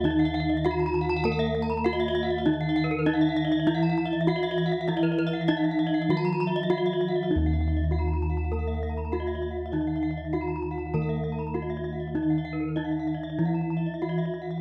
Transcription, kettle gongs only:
<<
  \new Staff \with { instrumentName = "Kettle gongs" } { \time 4/4 \tempo 4 = 99 << { r4 fes'8 r4. fes'8 r8 | r4 fes'8 r4. fes'8 r8 | r4 fes'8 r4. fes'8 r8 | r4 fes'8 r4. fes'8 r8 |
r4 fes'8 r4. fes'8 r8 | r4 fes'8 r4. fes'8 r8 | } \\ { ees'2. r4 | ees'2. r4 | fes'2. r4 | ees'2. r4 |
ees'2. r4 | ees'2. r4 | } >> }
  \new Staff \with { instrumentName = "Kettle gongs" } { \clef bass \time 4/4 << { r2 ees2~ | ees4 r4 fes2~ | fes4 r4 ees2~ | ees4 r2. |
r2 ees2~ | ees4 r4 fes2 | } \\ { ees,2 r2 | r1 | r1 | ees,1~ |
ees,2 r2 | r1 | } >> }
>>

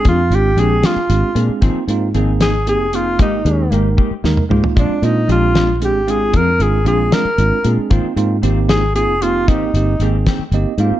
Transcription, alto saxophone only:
\new Staff \with { instrumentName = "Alto saxophone" } { \time 6/8 \key aes \lydian \tempo 4. = 76 f'8 g'8 aes'8 f'4 r8 | r4. aes'8 aes'8 f'8 | ees'4 r2 | d'8 ees'8 f'4 g'8 aes'8 |
bes'8 aes'8 aes'8 bes'4 r8 | r4. aes'8 aes'8 f'8 | ees'4 r2 | }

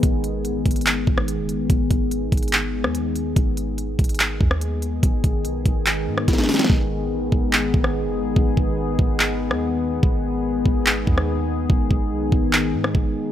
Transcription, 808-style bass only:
\new Staff \with { instrumentName = "808-style bass" } { \clef bass \time 4/4 \key gis \minor \tempo 4 = 144 gis,,4 a,,8 gis,,4 gis,,8. fis,,16. gis,,16. | gis,,8 gis,,4 gis,,4~ gis,,16 dis,4~ dis,16 | gis,,4. gis,,4 dis,4. | gis,,8 gis,,8 b,,8 gis,,4 gis,8 gis,,8 r8 |
gis,,4 a,,8 gis,,4 gis,,8. fis,,16. gis,,16. | gis,,8 gis,,4 gis,,4~ gis,,16 dis,4~ dis,16 | gis,,4. gis,,4 dis,4. | gis,,8 gis,,8 b,,8 gis,,4 gis,8 gis,,8 r8 | }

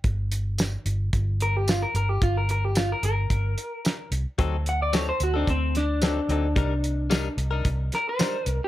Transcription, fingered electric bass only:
\new Staff \with { instrumentName = "Fingered electric bass" } { \clef bass \time 4/4 \key g \minor \tempo 4 = 110 g,,4. g,,8 g,,4. g,,8 | g,,4. g,,8 g,,8 r4 c,16 r16 | d,4. d,8 d,4. d,8 | c,4. c,8 c,8 r4 c,16 r16 | }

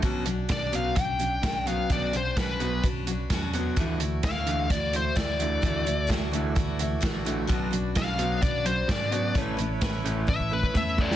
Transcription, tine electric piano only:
\new Staff \with { instrumentName = "Tine electric piano" } { \clef bass \time 4/4 \key d \major \tempo 4 = 129 b,,8 b,,8 r8 b,,8 b,,4 b,,4 | b,,8 b,,8 b,,8 b,,8 b,,4 e,4 | d,8 d,8 d,8 d,8 d,4 d,4 | d,8 d,8 r8 d,8 d,4 bes,,4 |
b,,8 b,,8 r8 b,,8 b,,4 gis,4 | a,,8 a,,8 a,,8 a,,8 a,,4 e,4 | }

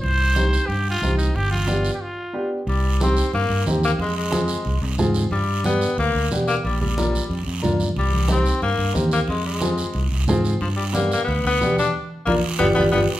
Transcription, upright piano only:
\new Staff \with { instrumentName = "Upright piano" } { \time 4/4 \key g \phrygian \tempo 4 = 182 r4 <c' ees' g'>8 r4. <c' ees' g'>8 r8 | r4 <b d' g'>8 r4. <b d' g'>8 r8 | \key c \minor r4 <c' ees' g'>8 r4. <c' ees' g'>8 r8 | r4 <c' f' aes'>8 r4. <c' f' aes'>8 r8 |
r4 <b d' g'>8 r4. <b d' g'>8 r8 | r4 <bes d' f'>8 r4. <bes d' f'>8 r8 | r4 <c' ees' g'>8 r4. <c' ees' g'>8 r8 | r4 <c' f' aes'>8 r4. <c' f' aes'>8 r8 |
r4 <b d' g'>8 r4. <b d' g'>8 r8 | r4 <bes d' f'>8 r8 <d' f' g'>8 <d' f' g'>8 <d' f' g'>8 r8 | }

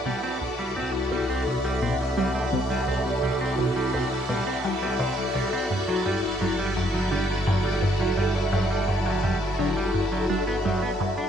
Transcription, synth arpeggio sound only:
\new Staff \with { instrumentName = "Synth arpeggio sound" } { \clef bass \time 4/4 \key c \lydian \tempo 4 = 85 c8 c,16 r16 c,8 c,16 r16 c,16 r16 b,8 g16 r16 c8 | c,16 r16 c,8 c,16 r16 c,16 r16 b,8 g16 r16 c8 c,16 r16 | g,8 g,16 r16 g,16 r16 fis,8 d16 r16 g,8 g,16 r16 g,8 | g,16 r16 g,16 r16 fis,8 d16 r16 g,8 g,16 r16 g,8 g,16 r16 | }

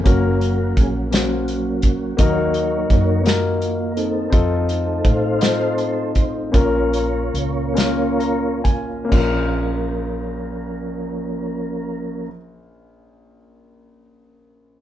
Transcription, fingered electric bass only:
\new Staff \with { instrumentName = "Fingered electric bass" } { \clef bass \time 6/8 \key bes \minor \tempo 4. = 51 ges,,4 bes,,2 | ees,4 ges,2 | f,4 a,2 | bes,,4 des,2 |
bes,,2.~ | bes,,2. | }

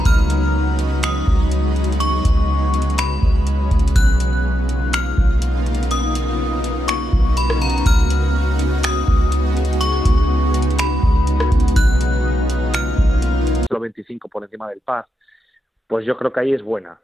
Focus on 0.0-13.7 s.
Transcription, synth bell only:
\new Staff \with { instrumentName = "Synth bell" } { \time 4/4 \key b \lydian \tempo 4 = 123 eis'''2 dis'''4 r4 | cis'''2 b''2 | fis'''2 eis'''4 r4 | dis'''2 cis'''4 b''8 ais''8 |
eis'''2 dis'''4 r4 | cis'''2 b''2 | fis'''2 eis'''4 r4 | }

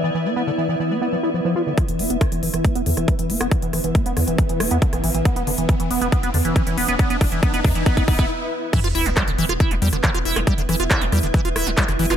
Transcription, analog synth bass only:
\new Staff \with { instrumentName = "Analog synth bass" } { \clef bass \time 4/4 \key c \major \tempo 4 = 138 r1 | r16 e,,16 e,,16 e,,16 r16 e,,16 e,,16 e,,16 r16 e,,16 e,16 e,,16 r16 e,,16 e,,16 e,,16 | r16 e,,16 e,,16 e,,16 r16 e,,16 e,16 e,,16 r16 e,,16 e,,16 e,16 r16 a,,16 a,,16 a,,16 | r16 e,,16 e,,16 e,,16 r16 e,,16 e,,16 e,,16 r16 e,,16 e,16 e,,16 r16 e,,16 e,,16 e,,16 |
r16 e,,16 e,,16 e,,16 r16 e,,16 e,16 e,,16 r16 e,,16 d,,16 d,,16 r4 | r16 e,,16 e,,16 e,,16 r16 e,,16 e,,16 e,,16 r16 e,,16 e,16 e,,16 r16 e,,16 e,,16 e,,16 | r16 e,,16 e,,16 e,,16 r16 e,,16 e,16 e,,16 r16 e,,16 d,,16 d,,16 r16 f,,16 f,,16 f,,16 | }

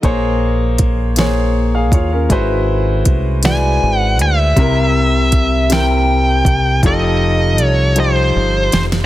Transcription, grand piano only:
\new Staff \with { instrumentName = "Grand piano" } { \time 6/8 \key bes \dorian \tempo 4. = 53 << { r2 r16 <aes' f''>16 <f' des''>16 <des' bes'>16~ | <des' bes'>16 r2 r8. | r2. | r2. | } \\ { <bes aes' c'' des''>4~ <bes aes' c'' des''>16 r16 <bes aes' c'' des''>4~ <bes aes' c'' des''>16 r16 | <aes e' ges' b' c''>4~ <aes e' ges' b' c''>16 r16 <aes e' ges' b' d''>4~ <aes e' ges' b' d''>16 r16 | <c c' e' bes'>4~ <c c' e' bes'>16 r16 <c c' e' bes'>4~ <c c' e' bes'>16 r16 | <f ees' g' a'>4~ <f ees' g' a'>16 r16 <f ees' g' c''>4~ <f ees' g' c''>16 r16 | } >> }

